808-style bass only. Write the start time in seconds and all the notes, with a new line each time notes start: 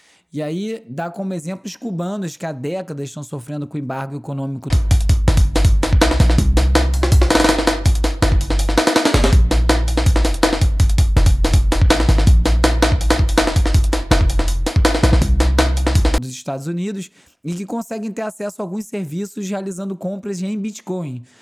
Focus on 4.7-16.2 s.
Already playing: G1
5.28 G1
6.01 C2
6.20 A#1
6.38 C2
7.30 G1
8.22 G1
9.14 G1
9.33 A#1
10.25 F1
11.17 F1
11.90 A#1
12.09 G#1
12.27 A#1
13.19 F1
14.11 F1
15.03 A#1
15.13 A#1
15.22 C2
16.14 G1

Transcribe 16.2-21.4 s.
dos Estados Unidos e que conseguem ter acesso a alguns serviços realizando compras em Bitcoin.